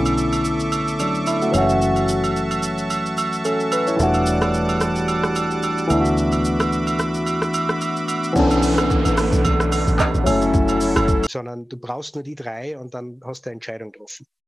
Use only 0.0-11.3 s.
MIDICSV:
0, 0, Header, 1, 7, 480
1, 0, Start_track
1, 0, Key_signature, 2, "minor"
1, 0, Tempo, 545455
1, 1596, Time_signature, 4, 2, 24, 8
1, 9918, End_track
2, 0, Start_track
2, 0, Title_t, "Pipe organ"
2, 0, Program_c, 0, 19
2, 0, Note_on_c, 0, 69, 66
2, 0, Note_on_c, 0, 76, 60
2, 0, Note_on_c, 0, 85, 59
2, 0, Note_on_c, 0, 86, 73
2, 1322, Note_off_c, 0, 86, 0
2, 1338, Note_off_c, 0, 69, 0
2, 1358, Note_on_c, 0, 81, 59
2, 1359, Note_on_c, 0, 66, 64
2, 3480, Note_off_c, 0, 76, 0
2, 3481, Note_off_c, 0, 85, 0
2, 3496, Note_off_c, 0, 66, 0
2, 3515, Note_on_c, 0, 78, 64
2, 3517, Note_on_c, 0, 55, 66
2, 3517, Note_on_c, 0, 86, 75
2, 5162, Note_off_c, 0, 81, 0
2, 5179, Note_off_c, 0, 78, 0
2, 5180, Note_off_c, 0, 55, 0
2, 5195, Note_on_c, 0, 83, 60
2, 5196, Note_on_c, 0, 66, 64
2, 5196, Note_on_c, 0, 76, 60
2, 7321, Note_off_c, 0, 86, 0
2, 7334, Note_off_c, 0, 66, 0
2, 7334, Note_off_c, 0, 76, 0
2, 7334, Note_off_c, 0, 83, 0
2, 7353, Note_on_c, 0, 50, 83
2, 7353, Note_on_c, 0, 59, 67
2, 7354, Note_on_c, 0, 57, 72
2, 9018, Note_off_c, 0, 50, 0
2, 9018, Note_off_c, 0, 57, 0
2, 9018, Note_off_c, 0, 59, 0
2, 9033, Note_on_c, 0, 54, 69
2, 9033, Note_on_c, 0, 64, 65
2, 9033, Note_on_c, 0, 69, 76
2, 9034, Note_on_c, 0, 61, 62
2, 9918, Note_off_c, 0, 54, 0
2, 9918, Note_off_c, 0, 61, 0
2, 9918, Note_off_c, 0, 64, 0
2, 9918, Note_off_c, 0, 69, 0
2, 9918, End_track
3, 0, Start_track
3, 0, Title_t, "Tine electric piano"
3, 0, Program_c, 1, 4
3, 0, Control_c, 1, 64, 127
3, 0, Note_on_c, 1, 50, 72
3, 0, Note_on_c, 1, 57, 66
3, 0, Note_on_c, 1, 59, 66
3, 0, Note_on_c, 1, 61, 69
3, 0, Note_on_c, 1, 64, 79
3, 846, Note_off_c, 1, 57, 0
3, 853, Note_off_c, 1, 59, 0
3, 861, Note_off_c, 1, 61, 0
3, 879, Note_on_c, 1, 62, 63
3, 884, Note_on_c, 1, 54, 53
3, 898, Note_off_c, 1, 64, 0
3, 1106, Note_off_c, 1, 62, 0
3, 1108, Note_off_c, 1, 54, 0
3, 1119, Note_on_c, 1, 64, 69
3, 1243, Note_off_c, 1, 64, 0
3, 1251, Note_on_c, 1, 66, 65
3, 1255, Note_on_c, 1, 57, 54
3, 1309, Note_off_c, 1, 50, 0
3, 1328, Note_on_c, 1, 52, 71
3, 1342, Note_on_c, 1, 54, 68
3, 1357, Note_on_c, 1, 56, 51
3, 1369, Control_c, 1, 64, 0
3, 1372, Note_on_c, 1, 61, 65
3, 1376, Note_off_c, 1, 66, 0
3, 1387, Note_on_c, 1, 66, 76
3, 1404, Note_off_c, 1, 57, 0
3, 1414, Note_on_c, 1, 57, 66
3, 1419, Note_off_c, 1, 56, 0
3, 1509, Control_c, 1, 64, 127
3, 3010, Note_off_c, 1, 61, 0
3, 3018, Note_off_c, 1, 66, 0
3, 3035, Note_on_c, 1, 69, 63
3, 3041, Note_on_c, 1, 61, 53
3, 3227, Note_off_c, 1, 52, 0
3, 3234, Note_off_c, 1, 54, 0
3, 3264, Note_off_c, 1, 69, 0
3, 3267, Note_off_c, 1, 61, 0
3, 3270, Note_off_c, 1, 57, 0
3, 3279, Note_on_c, 1, 71, 69
3, 3403, Note_off_c, 1, 71, 0
3, 3409, Note_on_c, 1, 73, 62
3, 3414, Note_on_c, 1, 64, 52
3, 3488, Note_on_c, 1, 52, 74
3, 3502, Note_on_c, 1, 55, 65
3, 3517, Note_on_c, 1, 57, 69
3, 3528, Control_c, 1, 64, 0
3, 3532, Note_on_c, 1, 62, 68
3, 3546, Note_on_c, 1, 66, 81
3, 3637, Note_off_c, 1, 73, 0
3, 3639, Note_off_c, 1, 64, 0
3, 3659, Control_c, 1, 64, 127
3, 5148, Note_off_c, 1, 52, 0
3, 5155, Note_off_c, 1, 55, 0
3, 5163, Note_off_c, 1, 57, 0
3, 5166, Note_on_c, 1, 52, 74
3, 5171, Note_off_c, 1, 62, 0
3, 5178, Note_off_c, 1, 66, 0
3, 5181, Note_on_c, 1, 57, 64
3, 5197, Note_on_c, 1, 59, 69
3, 5209, Control_c, 1, 64, 0
3, 5211, Note_on_c, 1, 62, 69
3, 5225, Note_on_c, 1, 64, 62
3, 5273, Note_off_c, 1, 64, 0
3, 5282, Note_on_c, 1, 66, 78
3, 5351, Control_c, 1, 64, 127
3, 7066, Note_off_c, 1, 52, 0
3, 7073, Note_off_c, 1, 57, 0
3, 7081, Note_off_c, 1, 59, 0
3, 7088, Note_off_c, 1, 62, 0
3, 7124, Note_off_c, 1, 66, 0
3, 7328, Note_on_c, 1, 52, 77
3, 7342, Note_on_c, 1, 59, 74
3, 7358, Note_on_c, 1, 61, 72
3, 7367, Control_c, 1, 64, 0
3, 7372, Note_on_c, 1, 62, 71
3, 7387, Note_on_c, 1, 69, 87
3, 7519, Control_c, 1, 64, 127
3, 8988, Note_off_c, 1, 52, 0
3, 8995, Note_off_c, 1, 59, 0
3, 9004, Note_off_c, 1, 61, 0
3, 9010, Note_on_c, 1, 54, 76
3, 9011, Note_off_c, 1, 62, 0
3, 9018, Note_off_c, 1, 69, 0
3, 9024, Note_on_c, 1, 57, 69
3, 9039, Note_on_c, 1, 61, 74
3, 9047, Control_c, 1, 64, 0
3, 9054, Note_on_c, 1, 64, 70
3, 9068, Note_on_c, 1, 69, 85
3, 9180, Control_c, 1, 64, 127
3, 9918, Note_off_c, 1, 54, 0
3, 9918, Note_off_c, 1, 57, 0
3, 9918, Note_off_c, 1, 61, 0
3, 9918, Note_off_c, 1, 64, 0
3, 9918, Note_off_c, 1, 69, 0
3, 9918, End_track
4, 0, Start_track
4, 0, Title_t, "Log drum bass"
4, 0, Program_c, 2, 39
4, 7356, Note_on_c, 2, 35, 105
4, 7938, Note_off_c, 2, 35, 0
4, 7968, Note_on_c, 2, 33, 89
4, 8199, Note_off_c, 2, 33, 0
4, 8207, Note_on_c, 2, 35, 97
4, 8312, Note_off_c, 2, 35, 0
4, 8318, Note_on_c, 2, 35, 101
4, 8676, Note_off_c, 2, 35, 0
4, 8689, Note_on_c, 2, 33, 96
4, 8793, Note_off_c, 2, 33, 0
4, 8927, Note_on_c, 2, 33, 92
4, 9032, Note_off_c, 2, 33, 0
4, 9036, Note_on_c, 2, 30, 101
4, 9268, Note_off_c, 2, 30, 0
4, 9276, Note_on_c, 2, 30, 112
4, 9635, Note_off_c, 2, 30, 0
4, 9648, Note_on_c, 2, 30, 102
4, 9918, Note_off_c, 2, 30, 0
4, 9918, End_track
5, 0, Start_track
5, 0, Title_t, "Fingered electric bass"
5, 0, Program_c, 3, 33
5, 0, Note_on_c, 3, 35, 80
5, 1322, Note_off_c, 3, 35, 0
5, 1357, Note_on_c, 3, 30, 77
5, 3241, Note_off_c, 3, 30, 0
5, 3516, Note_on_c, 3, 28, 83
5, 5163, Note_off_c, 3, 28, 0
5, 5195, Note_on_c, 3, 38, 79
5, 7080, Note_off_c, 3, 38, 0
5, 9918, End_track
6, 0, Start_track
6, 0, Title_t, "Downlifter"
6, 0, Program_c, 4, 103
6, 7356, Note_on_c, 4, 60, 84
6, 9918, Note_off_c, 4, 60, 0
6, 9918, End_track
7, 0, Start_track
7, 0, Title_t, "Drums"
7, 49, Note_on_c, 9, 82, 56
7, 50, Note_on_c, 9, 67, 65
7, 137, Note_off_c, 9, 82, 0
7, 138, Note_off_c, 9, 67, 0
7, 157, Note_on_c, 9, 82, 71
7, 245, Note_off_c, 9, 82, 0
7, 288, Note_on_c, 9, 67, 68
7, 289, Note_on_c, 9, 82, 53
7, 376, Note_off_c, 9, 67, 0
7, 377, Note_off_c, 9, 82, 0
7, 393, Note_on_c, 9, 82, 98
7, 481, Note_off_c, 9, 82, 0
7, 526, Note_on_c, 9, 82, 55
7, 614, Note_off_c, 9, 82, 0
7, 634, Note_on_c, 9, 67, 69
7, 636, Note_on_c, 9, 82, 69
7, 722, Note_off_c, 9, 67, 0
7, 724, Note_off_c, 9, 82, 0
7, 772, Note_on_c, 9, 82, 49
7, 860, Note_off_c, 9, 82, 0
7, 874, Note_on_c, 9, 82, 90
7, 878, Note_on_c, 9, 67, 71
7, 962, Note_off_c, 9, 82, 0
7, 966, Note_off_c, 9, 67, 0
7, 1009, Note_on_c, 9, 82, 43
7, 1097, Note_off_c, 9, 82, 0
7, 1113, Note_on_c, 9, 82, 74
7, 1120, Note_on_c, 9, 67, 67
7, 1201, Note_off_c, 9, 82, 0
7, 1208, Note_off_c, 9, 67, 0
7, 1248, Note_on_c, 9, 82, 42
7, 1336, Note_off_c, 9, 82, 0
7, 1353, Note_on_c, 9, 67, 77
7, 1356, Note_on_c, 9, 82, 89
7, 1441, Note_off_c, 9, 67, 0
7, 1444, Note_off_c, 9, 82, 0
7, 1490, Note_on_c, 9, 82, 59
7, 1578, Note_off_c, 9, 82, 0
7, 1599, Note_on_c, 9, 82, 77
7, 1687, Note_off_c, 9, 82, 0
7, 1726, Note_on_c, 9, 67, 52
7, 1726, Note_on_c, 9, 82, 54
7, 1814, Note_off_c, 9, 67, 0
7, 1814, Note_off_c, 9, 82, 0
7, 1835, Note_on_c, 9, 82, 113
7, 1923, Note_off_c, 9, 82, 0
7, 1968, Note_on_c, 9, 67, 64
7, 1972, Note_on_c, 9, 82, 55
7, 2056, Note_off_c, 9, 67, 0
7, 2060, Note_off_c, 9, 82, 0
7, 2080, Note_on_c, 9, 82, 68
7, 2168, Note_off_c, 9, 82, 0
7, 2208, Note_on_c, 9, 67, 67
7, 2211, Note_on_c, 9, 82, 53
7, 2296, Note_off_c, 9, 67, 0
7, 2299, Note_off_c, 9, 82, 0
7, 2314, Note_on_c, 9, 82, 104
7, 2402, Note_off_c, 9, 82, 0
7, 2448, Note_on_c, 9, 82, 54
7, 2536, Note_off_c, 9, 82, 0
7, 2555, Note_on_c, 9, 67, 71
7, 2556, Note_on_c, 9, 82, 68
7, 2643, Note_off_c, 9, 67, 0
7, 2644, Note_off_c, 9, 82, 0
7, 2694, Note_on_c, 9, 82, 50
7, 2782, Note_off_c, 9, 82, 0
7, 2795, Note_on_c, 9, 82, 88
7, 2798, Note_on_c, 9, 67, 71
7, 2883, Note_off_c, 9, 82, 0
7, 2886, Note_off_c, 9, 67, 0
7, 2930, Note_on_c, 9, 82, 43
7, 3018, Note_off_c, 9, 82, 0
7, 3035, Note_on_c, 9, 82, 77
7, 3041, Note_on_c, 9, 67, 64
7, 3123, Note_off_c, 9, 82, 0
7, 3129, Note_off_c, 9, 67, 0
7, 3169, Note_on_c, 9, 82, 43
7, 3257, Note_off_c, 9, 82, 0
7, 3273, Note_on_c, 9, 67, 79
7, 3277, Note_on_c, 9, 82, 93
7, 3361, Note_off_c, 9, 67, 0
7, 3365, Note_off_c, 9, 82, 0
7, 3409, Note_on_c, 9, 82, 60
7, 3497, Note_off_c, 9, 82, 0
7, 3518, Note_on_c, 9, 82, 74
7, 3606, Note_off_c, 9, 82, 0
7, 3644, Note_on_c, 9, 82, 51
7, 3646, Note_on_c, 9, 67, 56
7, 3732, Note_off_c, 9, 82, 0
7, 3734, Note_off_c, 9, 67, 0
7, 3752, Note_on_c, 9, 82, 113
7, 3840, Note_off_c, 9, 82, 0
7, 3887, Note_on_c, 9, 37, 91
7, 3887, Note_on_c, 9, 82, 57
7, 3890, Note_on_c, 9, 67, 64
7, 3975, Note_off_c, 9, 37, 0
7, 3975, Note_off_c, 9, 82, 0
7, 3978, Note_off_c, 9, 67, 0
7, 3997, Note_on_c, 9, 82, 72
7, 4085, Note_off_c, 9, 82, 0
7, 4127, Note_on_c, 9, 67, 68
7, 4128, Note_on_c, 9, 82, 51
7, 4215, Note_off_c, 9, 67, 0
7, 4216, Note_off_c, 9, 82, 0
7, 4232, Note_on_c, 9, 82, 103
7, 4234, Note_on_c, 9, 37, 89
7, 4320, Note_off_c, 9, 82, 0
7, 4322, Note_off_c, 9, 37, 0
7, 4364, Note_on_c, 9, 82, 53
7, 4452, Note_off_c, 9, 82, 0
7, 4472, Note_on_c, 9, 67, 70
7, 4475, Note_on_c, 9, 82, 69
7, 4560, Note_off_c, 9, 67, 0
7, 4563, Note_off_c, 9, 82, 0
7, 4607, Note_on_c, 9, 37, 88
7, 4612, Note_on_c, 9, 82, 50
7, 4695, Note_off_c, 9, 37, 0
7, 4700, Note_off_c, 9, 82, 0
7, 4714, Note_on_c, 9, 82, 87
7, 4716, Note_on_c, 9, 67, 70
7, 4802, Note_off_c, 9, 82, 0
7, 4804, Note_off_c, 9, 67, 0
7, 4848, Note_on_c, 9, 82, 45
7, 4936, Note_off_c, 9, 82, 0
7, 4952, Note_on_c, 9, 82, 77
7, 4960, Note_on_c, 9, 67, 63
7, 5040, Note_off_c, 9, 82, 0
7, 5048, Note_off_c, 9, 67, 0
7, 5085, Note_on_c, 9, 82, 42
7, 5173, Note_off_c, 9, 82, 0
7, 5193, Note_on_c, 9, 67, 77
7, 5193, Note_on_c, 9, 82, 93
7, 5281, Note_off_c, 9, 67, 0
7, 5281, Note_off_c, 9, 82, 0
7, 5326, Note_on_c, 9, 82, 60
7, 5414, Note_off_c, 9, 82, 0
7, 5436, Note_on_c, 9, 82, 74
7, 5524, Note_off_c, 9, 82, 0
7, 5562, Note_on_c, 9, 82, 52
7, 5566, Note_on_c, 9, 67, 55
7, 5650, Note_off_c, 9, 82, 0
7, 5654, Note_off_c, 9, 67, 0
7, 5674, Note_on_c, 9, 82, 108
7, 5762, Note_off_c, 9, 82, 0
7, 5807, Note_on_c, 9, 67, 67
7, 5809, Note_on_c, 9, 37, 95
7, 5809, Note_on_c, 9, 82, 55
7, 5895, Note_off_c, 9, 67, 0
7, 5897, Note_off_c, 9, 37, 0
7, 5897, Note_off_c, 9, 82, 0
7, 5917, Note_on_c, 9, 82, 73
7, 6005, Note_off_c, 9, 82, 0
7, 6046, Note_on_c, 9, 67, 66
7, 6049, Note_on_c, 9, 82, 52
7, 6134, Note_off_c, 9, 67, 0
7, 6137, Note_off_c, 9, 82, 0
7, 6153, Note_on_c, 9, 82, 100
7, 6155, Note_on_c, 9, 37, 88
7, 6241, Note_off_c, 9, 82, 0
7, 6243, Note_off_c, 9, 37, 0
7, 6287, Note_on_c, 9, 82, 54
7, 6375, Note_off_c, 9, 82, 0
7, 6393, Note_on_c, 9, 67, 68
7, 6398, Note_on_c, 9, 82, 69
7, 6481, Note_off_c, 9, 67, 0
7, 6486, Note_off_c, 9, 82, 0
7, 6528, Note_on_c, 9, 37, 82
7, 6533, Note_on_c, 9, 82, 51
7, 6616, Note_off_c, 9, 37, 0
7, 6621, Note_off_c, 9, 82, 0
7, 6635, Note_on_c, 9, 82, 88
7, 6638, Note_on_c, 9, 67, 73
7, 6723, Note_off_c, 9, 82, 0
7, 6726, Note_off_c, 9, 67, 0
7, 6769, Note_on_c, 9, 37, 90
7, 6770, Note_on_c, 9, 82, 44
7, 6857, Note_off_c, 9, 37, 0
7, 6858, Note_off_c, 9, 82, 0
7, 6875, Note_on_c, 9, 82, 74
7, 6880, Note_on_c, 9, 67, 64
7, 6963, Note_off_c, 9, 82, 0
7, 6968, Note_off_c, 9, 67, 0
7, 7009, Note_on_c, 9, 82, 42
7, 7097, Note_off_c, 9, 82, 0
7, 7113, Note_on_c, 9, 67, 76
7, 7117, Note_on_c, 9, 82, 92
7, 7201, Note_off_c, 9, 67, 0
7, 7205, Note_off_c, 9, 82, 0
7, 7250, Note_on_c, 9, 82, 56
7, 7338, Note_off_c, 9, 82, 0
7, 7356, Note_on_c, 9, 36, 121
7, 7357, Note_on_c, 9, 82, 79
7, 7444, Note_off_c, 9, 36, 0
7, 7445, Note_off_c, 9, 82, 0
7, 7486, Note_on_c, 9, 82, 56
7, 7488, Note_on_c, 9, 67, 60
7, 7574, Note_off_c, 9, 82, 0
7, 7576, Note_off_c, 9, 67, 0
7, 7593, Note_on_c, 9, 46, 68
7, 7593, Note_on_c, 9, 82, 119
7, 7681, Note_off_c, 9, 46, 0
7, 7681, Note_off_c, 9, 82, 0
7, 7727, Note_on_c, 9, 67, 71
7, 7728, Note_on_c, 9, 37, 98
7, 7728, Note_on_c, 9, 82, 60
7, 7815, Note_off_c, 9, 67, 0
7, 7816, Note_off_c, 9, 37, 0
7, 7816, Note_off_c, 9, 82, 0
7, 7835, Note_on_c, 9, 36, 96
7, 7838, Note_on_c, 9, 82, 76
7, 7923, Note_off_c, 9, 36, 0
7, 7926, Note_off_c, 9, 82, 0
7, 7965, Note_on_c, 9, 67, 75
7, 7969, Note_on_c, 9, 82, 59
7, 8053, Note_off_c, 9, 67, 0
7, 8057, Note_off_c, 9, 82, 0
7, 8073, Note_on_c, 9, 46, 63
7, 8073, Note_on_c, 9, 82, 110
7, 8075, Note_on_c, 9, 37, 98
7, 8161, Note_off_c, 9, 46, 0
7, 8161, Note_off_c, 9, 82, 0
7, 8163, Note_off_c, 9, 37, 0
7, 8207, Note_on_c, 9, 82, 61
7, 8295, Note_off_c, 9, 82, 0
7, 8313, Note_on_c, 9, 67, 75
7, 8317, Note_on_c, 9, 82, 77
7, 8318, Note_on_c, 9, 36, 125
7, 8401, Note_off_c, 9, 67, 0
7, 8405, Note_off_c, 9, 82, 0
7, 8406, Note_off_c, 9, 36, 0
7, 8449, Note_on_c, 9, 37, 91
7, 8453, Note_on_c, 9, 82, 53
7, 8537, Note_off_c, 9, 37, 0
7, 8541, Note_off_c, 9, 82, 0
7, 8556, Note_on_c, 9, 46, 56
7, 8556, Note_on_c, 9, 67, 81
7, 8556, Note_on_c, 9, 82, 95
7, 8644, Note_off_c, 9, 46, 0
7, 8644, Note_off_c, 9, 67, 0
7, 8644, Note_off_c, 9, 82, 0
7, 8689, Note_on_c, 9, 82, 48
7, 8777, Note_off_c, 9, 82, 0
7, 8793, Note_on_c, 9, 82, 85
7, 8796, Note_on_c, 9, 36, 101
7, 8797, Note_on_c, 9, 39, 99
7, 8800, Note_on_c, 9, 67, 72
7, 8800, Note_on_c, 9, 77, 75
7, 8881, Note_off_c, 9, 82, 0
7, 8884, Note_off_c, 9, 36, 0
7, 8885, Note_off_c, 9, 39, 0
7, 8888, Note_off_c, 9, 67, 0
7, 8888, Note_off_c, 9, 77, 0
7, 8928, Note_on_c, 9, 82, 44
7, 9016, Note_off_c, 9, 82, 0
7, 9034, Note_on_c, 9, 67, 86
7, 9035, Note_on_c, 9, 46, 60
7, 9035, Note_on_c, 9, 82, 103
7, 9122, Note_off_c, 9, 67, 0
7, 9123, Note_off_c, 9, 46, 0
7, 9123, Note_off_c, 9, 82, 0
7, 9169, Note_on_c, 9, 82, 64
7, 9257, Note_off_c, 9, 82, 0
7, 9276, Note_on_c, 9, 36, 124
7, 9276, Note_on_c, 9, 82, 77
7, 9364, Note_off_c, 9, 36, 0
7, 9364, Note_off_c, 9, 82, 0
7, 9402, Note_on_c, 9, 82, 57
7, 9407, Note_on_c, 9, 67, 60
7, 9490, Note_off_c, 9, 82, 0
7, 9495, Note_off_c, 9, 67, 0
7, 9512, Note_on_c, 9, 46, 71
7, 9512, Note_on_c, 9, 82, 113
7, 9600, Note_off_c, 9, 46, 0
7, 9600, Note_off_c, 9, 82, 0
7, 9647, Note_on_c, 9, 37, 96
7, 9647, Note_on_c, 9, 82, 63
7, 9649, Note_on_c, 9, 67, 70
7, 9735, Note_off_c, 9, 37, 0
7, 9735, Note_off_c, 9, 82, 0
7, 9737, Note_off_c, 9, 67, 0
7, 9755, Note_on_c, 9, 36, 97
7, 9755, Note_on_c, 9, 82, 78
7, 9843, Note_off_c, 9, 36, 0
7, 9843, Note_off_c, 9, 82, 0
7, 9888, Note_on_c, 9, 67, 76
7, 9888, Note_on_c, 9, 82, 58
7, 9918, Note_off_c, 9, 67, 0
7, 9918, Note_off_c, 9, 82, 0
7, 9918, End_track
0, 0, End_of_file